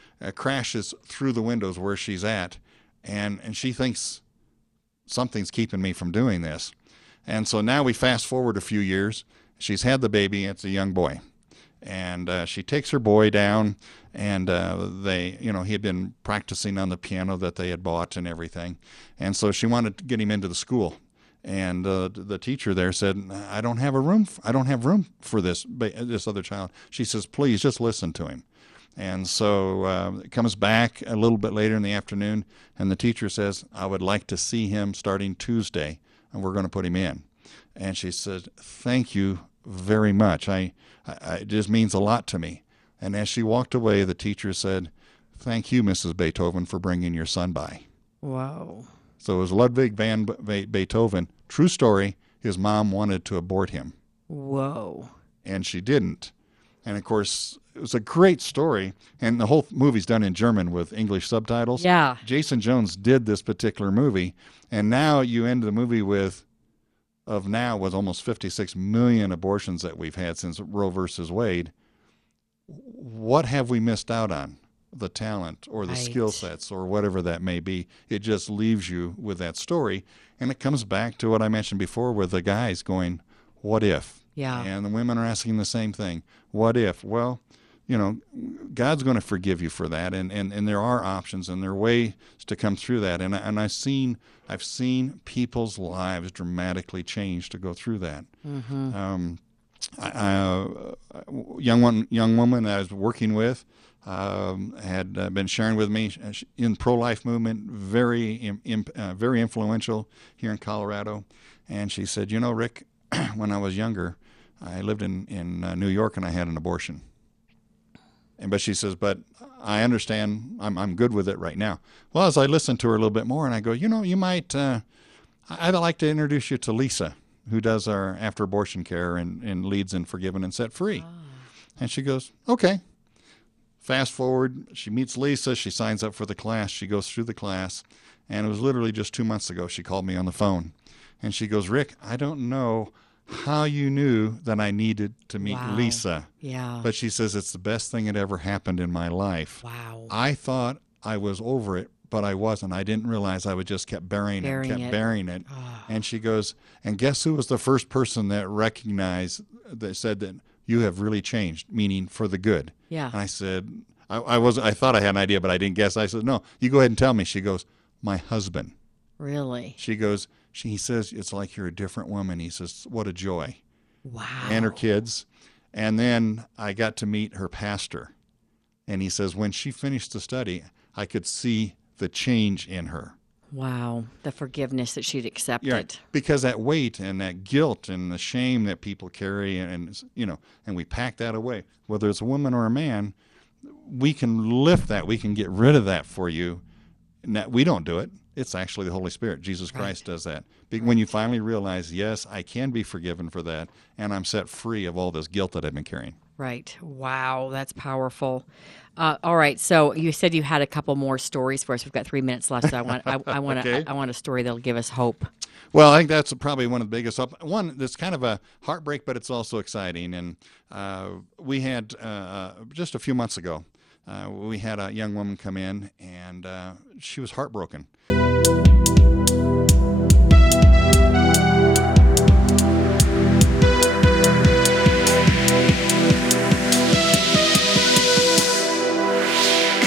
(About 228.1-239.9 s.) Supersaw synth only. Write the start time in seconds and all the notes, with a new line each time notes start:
Already playing: B4
230.31 E5
230.72 E5
231.14 F#5
233.62 B4
234.03 B4
234.45 B4
236.93 E5
237.34 D#5
237.76 B4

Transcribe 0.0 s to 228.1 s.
uh, crashes through the windows where she's at, and and she thinks something's keeping me from doing this. And so now we fast forward a few years. She's had the baby. It's a young boy, and uh, she takes her boy down, and uh, they, you know, he had been practicing on the piano that they had bought and everything, and so she wanted to get him into the school. And uh, the teacher there said, "I don't have a room. I don't have room for this this other child." She says, "Please, just listen to him." And so uh, it comes back a little bit later in the afternoon, and the teacher says, I would like to see him starting Tuesday, and we're going to put him in. And she said, Thank you very much. I, I, it just means a lot to me. And as she walked away, the teacher said, Thank you, Mrs. Beethoven, for bringing your son by. Wow. So it was Ludwig van Beethoven. True story. His mom wanted to abort him. Whoa. And she didn't. And of course, it was a great story, and the whole movie's done in German with English subtitles. Yeah. Jason Jones did this particular movie, and now you end the movie with, of now, with almost 56 million abortions that we've had since Roe versus Wade. What have we missed out on? The talent or the Right. skill sets or whatever that may be. It just leaves you with that story, and it comes back to what I mentioned before with the guys going, "What if?" Yeah. And the women are asking the same thing. What if? Well, you know, God's going to forgive you for that, and, and, and there are options and there are ways to come through that. And I- and I've seen I've seen people's lives dramatically change to go through that. Mhm. Um, I, I, uh, young one young woman I was working with um, had uh, been sharing with me uh, in pro life movement, very im, im, uh, very influential here in Colorado, and she said, you know, Rick, when I was younger, I lived in in uh, New York and I had an abortion. And but she says, but I understand. I'm I'm good with it right now. Well, as I listen to her a little bit more, and I go, you know, you might. Uh, I'd like to introduce you to Lisa, who does our after abortion care and, and leads in Forgiven and Set Free. And she goes, okay. Fast forward, she meets Lisa. She signs up for the class. She goes through the class, and it was literally just two months ago. She called me on the phone, and she goes, Rick, I don't know how you knew that I needed to meet Wow. Lisa. Yeah. But she says it's the best thing that ever happened in my life. Wow. I thought I was over it, but I wasn't. I didn't realize I would just kept burying, Burying it, kept it. burying it. Ah. And she goes, and guess who was the first person that recognized that said that you have really changed, meaning for the good. Yeah. And I said, I, I was, I thought I had an idea, but I didn't guess. I said, no, you go ahead and tell me. She goes, my husband. Really? She goes, she, he says, it's like you're a different woman. He says, what a joy. Wow. And her kids. And then I got to meet her pastor. And he says, when she finished the study, I could see the change in her. Wow. The forgiveness that she'd accepted. Yeah, because that weight and that guilt and the shame that people carry, and, and you know, and we pack that away. Whether it's a woman or a man, we can lift that. We can get rid of that for you. Now, we don't do it. It's actually the Holy Spirit. Jesus Christ does that. When you finally realize, yes, I can be forgiven for that, and I'm set free of all this guilt that I've been carrying. Right. Wow, that's powerful. Uh, all right. So you said you had a couple more stories for us. We've got three minutes left. So I want I, I want Okay. I, I want a story that'll give us hope. Well, I think that's probably one of the biggest. Up, one that's kind of a heartbreak, but it's also exciting. And uh, we had uh, just a few months ago, uh, we had a young woman come in, and uh, she was heartbroken,